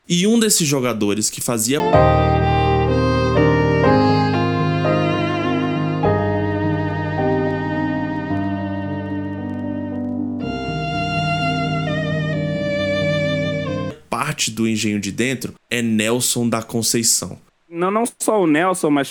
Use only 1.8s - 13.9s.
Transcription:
Already playing: D2 D3 F3 B3 F4 G4 A4 D5 F5 G5
1.93 D#1 D#2 D#4 G4 C5 D#5
2.18 G3
2.41 D#3 G4
2.65 G3
2.89 C4 C5
3.14 G3
3.35 D#3 D4 A#4 D5
3.61 G3
3.83 G#2 C4 G#4 C5
4.09 D#3
4.34 G#3 F4
4.60 D#3
4.85 G#3 D#4 C5 D#5
5.13 D#3
5.43 C4
5.75 D#3
6.03 G1 G2 D#4 G#4 D#5 G#5
6.35 D#4
6.63 D#3
6.91 D#4
7.18 C4 G4 D#5 G5
7.47 D#4
7.74 C4
8.02 D#4
8.30 G2
8.57 D4
8.85 D3
9.11 D4
9.38 B3
9.63 D4
9.92 B3
10.18 D4
10.42 C2 F5
10.68 D#3
10.92 G2
11.16 D#3
11.41 C4
11.64 D#3
11.87 G2 D#5
12.11 D#3
12.32 G2 D5
12.56 D#3
12.78 G2
13.01 D#3
13.24 C4
13.45 D#3
13.67 G2 C5

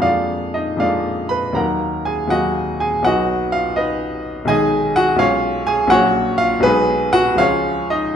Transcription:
0.00 F2 G#3 A#3 D4 F4 D5 F5
0.54 D#4 D#5
0.77 F2 G#3 A#3 D4 F4 F5
0.81 D5
1.29 B4 B5
1.53 D#2 F#3 A#3 D#4 A#4 F#5 A#5
2.05 G#4 G#5
2.27 D#2 F#3 A#3 D#4 F#4 D#5 F#5
2.80 G#4 G#5
3.02 B1 F#3 B3 D#4 F#5
3.06 F#4 D#5
3.52 F4 F5
3.76 D#4 B4 D#5
4.45 B1 D#3 G#3 D#4 G#4 D#5 G#5
4.96 F#4 F#5
5.16 B1 G#3 C#4 F4 C#5 F5
5.67 G#4 G#5
5.87 A#1 F#3 A#3 C#4 C#5 F#5
5.92 F#4
6.38 F4 F5
6.60 B1 F#3 G#3 B3 D#4 G#4 B4
7.13 F#4 F#5
7.35 C#2 F3 G#3 C#4 F5
7.40 F4 C#5
7.90 D#4 D#5

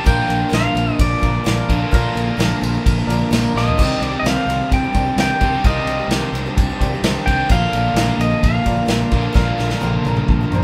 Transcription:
0.04 A#1 A#2 D3 F3 A#3 D4 F4 A#4 D5 G5, kick, ride
0.08 F4
0.28 A#1 F3 A#3 D4 F4, ride
0.39 A#3 D4 F4
0.49 A#1 A#2 F3 A#3 D4 F4, ride
0.53 F5, snare
0.75 A#1 F3 A#3 D4 F4, ride
0.87 A#3 D4 F4
0.99 A#1 D5, kick, ride
1.09 A#3 D4 F4
1.20 A#1 F3 A#3 D4 F4 A#4 D5, kick, ride
1.24 F4
1.32 A#3 D4 F4
1.44 A#1 A#2 F3 A#3 D4 F4, snare, ride
1.69 A#1 A#2 D3 A#3 D4 F4, kick, ride
1.78 A#3 D4 F4
1.91 A#1 A#2 D3 F3 A#3 D4 F4 A#4 F5, kick, ride
2.15 A#1 F3 A#3 D4 F4, ride
2.27 A#3 D4 F4
2.37 A#1 A#2 F3 A#3 D4 F4, snare, ride
2.61 A#1 F3 A#3 D4 F4, ride
2.74 A#3 D4 F4
2.86 A#1, kick, ride
2.98 A#3 D4 F4
3.07 A#1 F3 A#3 D4 F4 A#4 D5, ride
3.11 D4 F4
3.19 A#3 D4 F4
3.30 A#1 A#2 F3 A#3 D4 F4, snare, ride
3.54 A#1 D3 A#3 D4 F4 D#5, snare
3.59 A#2
3.66 A#3 D4 F4, floor tom
3.77 C2 C3 D#3 C4 D4 D#4 G4 C5 D6, kick, crash
3.81 D#3 G3 C4 G4
4.00 C2 D#3 C4 D4 G4 D5, ride
4.11 C4 D4 G4
4.20 C2 D#5
4.25 C3 D#3 C4 D4 G4, snare, ride
4.30 F5
4.46 C2 D#3 C4 D4 G4, ride
4.60 C4 D4 G4
4.71 C2 G5, kick, ride
4.84 C4 D4 G4
4.93 C2 D#3 C4 D4 G4 C5 D5, kick, ride
5.05 C4 D4 G4
5.16 C2 C3 D#3, snare, ride
5.20 C4 D4 G4 G5
5.40 C2 C3 D#3 G3 C4 G4, kick, ride
5.53 C4 D4 G4
5.64 C2 C3 D#3 G3 C4 D4 D#4 G4 C5 D#5 F5, kick, ride
5.85 C2 D#3 C4, ride
5.90 D4 G4
6.00 C4 D4 G4
6.08 C2 C3, snare, ride
6.12 D#3 C4 D4 G4
6.32 C2 D#3 C4, ride
6.36 D4 G4
6.46 C4 D4 G4
6.56 C2, kick, ride
6.70 C4 D4 G4
6.79 C2 D#3 C4 G4 C5 D5, kick, ride
6.83 D4 G4
6.94 C4 D4 G4
7.02 C2 C3 D#3 C4, snare, ride
7.06 D4 G4
7.26 C2 C3 D#3 G3 C4 G4 G5, kick, ride
7.49 A#1 A#2 D3 F3 A#3 D4 F4 A#4 D5 F5, kick, ride
7.53 A#3 D4 F4
7.73 A#1 F3 A#3, ride
7.77 D4 F4
7.85 A#3 D4 F4
7.94 A#1 A#2 F3 A#3 D4, snare, ride
7.99 F4
8.18 A#1 F3 A#3 D4 D#5, ride
8.23 F4
8.30 A#3 D4 F4
8.42 A#1 F5, kick, ride
8.52 A#3 D4 F4
8.64 A#1 F3 A#3 D4 F4 A#4 D5, kick, ride
8.76 A#3 D4 F4
8.86 A#1 A#2 F3 A#3 D4 F4, snare, ride
9.11 A#1 A#2 D3 A#3 D4 F4, kick, ride
9.22 A#3 D4 F4
9.33 A#1 A#2 D3 F3 A#3 D4 F4 A#4 F5, kick, snare
9.37 A#3 D4 F4
9.58 A#1 F3 A#3 D4 F4, snare
9.69 A#3 D4 F4, snare
9.81 A#1 A#2 F3 A#3 D4 F4, high tom
10.04 A#1 F3 A#3 D4 F4 A#5, high tom
10.16 A#3 D4 F4, mid tom
10.28 A#1 A5, kick, mid tom
10.41 A#3 D4 F4
10.50 A#1 F3 A#3 D4 F4 A#4 C5, mid tom
10.55 D4 F4

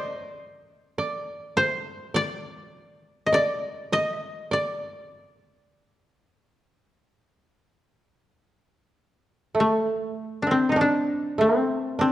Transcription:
Already playing: C5 D5
0.14 C#5
0.33 D5
0.98 D5
1.57 C5
2.14 D5
3.26 D#5
3.33 D5
3.92 D#5
4.51 D5
9.55 A3
9.60 A3
10.43 D4
10.47 C4
10.51 C4
10.69 D#4
10.76 D4
10.81 D4
11.38 C4
11.99 C4 D4

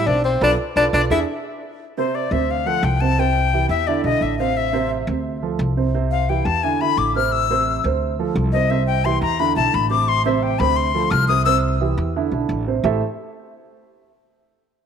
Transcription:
0.07 B1 C4 D4 C5 D5 E5
0.24 C4 C5
0.41 B1 D4 F4 A4 B4 D5
0.76 B1 D4 F4 A4 B4 D5
0.93 B1 D4 F4 A4 B4 D5
1.10 E2 D4 E4 G#4 E5
1.98 C3 C4 C5
2.15 D5
2.31 D2 C3 C4 C5 E5
2.51 F5
2.66 F3 F4 A4 F#5
2.83 C2 G5
3.01 C3 C4 C5 A5
3.19 C3 C4 C5 G5
3.53 E3 E4 G4
3.69 E2 E5
3.87 D3 D4 E4 D5
4.04 B1 D3 D4 E4 D#5
4.21 A1 E5
4.39 C3 C4 C5 F5
4.57 E5
4.73 C3 C4 C5
5.07 D2 C3 C4 C5
5.42 F3 F4 A4
5.59 C2
5.77 C3 C4 C5
5.94 C3 C4 C5
6.11 F5
6.29 E3 E4 G4 G5
6.45 E2 A5
6.63 D3 D4 E4 G#5
6.81 D3 D4 E4 B5
6.97 A1 D6
7.15 C3 C4 C5 F6
7.32 E6
7.50 C3 C4 C5
7.84 D2 C3 C4 C5
8.19 F3 F4 A4
8.35 C2
8.52 C3 C4 C5 D#5
8.70 C3 C4 C5 E5
8.87 G5
9.05 E3 E4 G4 C6
9.22 E2 A#5
9.39 D3 D4 E4 B5
9.56 B1 D3 D4 E4 A5
9.74 A1 B5
9.90 C3 C4 C5 D6
10.08 C6
10.25 C3 C4 C5 E5
10.43 G5
10.59 D2 C3 C4 C5 B5
10.76 C6
10.94 F3 F4 A4
11.11 C2 F6
11.28 C3 C4 C5 D#6
11.45 C3 C4 C5 E6
11.81 E3 E4 G4
11.98 E2
12.16 D3 D4 E4
12.31 B1 D3 D4 E4
12.49 A1
12.67 C3 C4 C5
12.84 A1 A3 E4 G4 A4 C5 E5

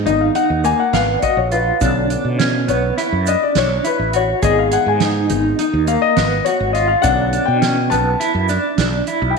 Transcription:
0.06 G#1 D#3 G#3 B3 D#4 D#5, closed hi-hat
0.21 F5
0.35 D#4 F#5, closed hi-hat
0.50 D#2
0.64 A#3 G#5, closed hi-hat, shaker
0.80 F#5
0.93 G#1 B3 F5, snare, closed hi-hat, shaker
1.19 F#4 D5, kick, closed hi-hat
1.23 D#5
1.37 A#1 C#5
1.51 F4 B4, closed hi-hat
1.81 B1 D3 B3 C#4 D4, kick, closed hi-hat, shaker
2.10 D4, closed hi-hat
2.25 B2
2.39 C#4, snare, closed hi-hat
2.68 B1 B3 C#5, closed hi-hat, shaker
2.98 E4, snare, closed hi-hat
3.12 F#2
3.26 D4 D#5, closed hi-hat, shaker
3.43 D5
3.55 B1 D4 C#5, snare, closed hi-hat
3.84 E4 B4, closed hi-hat
3.99 A1
4.13 F#4 C#5, closed hi-hat
4.42 G#1 D#3 G#3 B3 G#4 D#5, kick, closed hi-hat, shaker
4.59 F5
4.71 G#4 F#5, closed hi-hat
4.86 G#2 G#5
5.00 D#4, snare, closed hi-hat
5.30 G#1 D#3 G#3 B3 D#4, closed hi-hat
5.59 D#4, closed hi-hat
5.73 D#2
5.87 A#3 F5, closed hi-hat, shaker
6.02 D#5
6.17 G#1 B3, snare, closed hi-hat
6.45 F#4 C#5, closed hi-hat
6.60 G#1
6.73 F4 D#5, snare, closed hi-hat
6.88 F5
7.02 B1 D3 B3 C#4 D4 F#5, kick, closed hi-hat, shaker
7.33 D4, closed hi-hat
7.46 B2 G5
7.62 C#4, snare, closed hi-hat
7.90 B1 B3 A5, closed hi-hat, shaker
8.20 E4, snare, closed hi-hat
8.35 F#2
8.49 D4, snare, closed hi-hat, shaker
8.78 B1 D4, snare, closed hi-hat
9.07 E4, closed hi-hat, shaker
9.22 B1
9.30 G5

